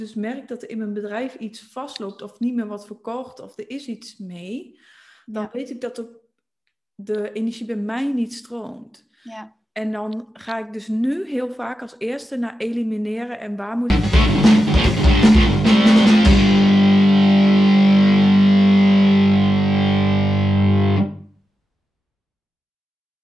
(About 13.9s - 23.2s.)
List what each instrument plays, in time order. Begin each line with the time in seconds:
13.94 muted distorted electric guitar stroke
14.04 muted distorted electric guitar stroke, open hi-hat
14.13 distorted electric guitar D3 A3, kick
14.26 distorted electric guitar G2 D3
14.35 distorted electric guitar G2 D3
14.43 distorted electric guitar G2 D3, snare, open hi-hat
14.58 muted distorted electric guitar stroke
14.67 distorted electric guitar G2 D3
14.74 distorted electric guitar A#2 F3, kick
14.83 muted distorted electric guitar stroke, kick, open hi-hat
14.97 distorted electric guitar G2 D3
15.04 distorted electric guitar G2 D3 G3, kick
15.22 muted distorted electric guitar stroke, snare, open hi-hat
15.35 distorted electric guitar A#2 F3, kick
15.45 distorted electric guitar G2 D3
15.64 distorted electric guitar C3 G3 C4, snare
15.85 snare
15.95 snare
16.05 distorted electric guitar F3 C4 F4, snare
16.23 distorted electric guitar G2 D3, kick, crash
16.29 distorted electric guitar G3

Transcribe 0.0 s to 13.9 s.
dus merk dat er in mijn bedrijf iets vastloopt of niet meer wat verkocht of er is iets mee, dan weet ik dat de, de energie bij mij niet stroomt. Ja. En dan ga ik dus nu heel vaak als eerste naar elimineren en waar moet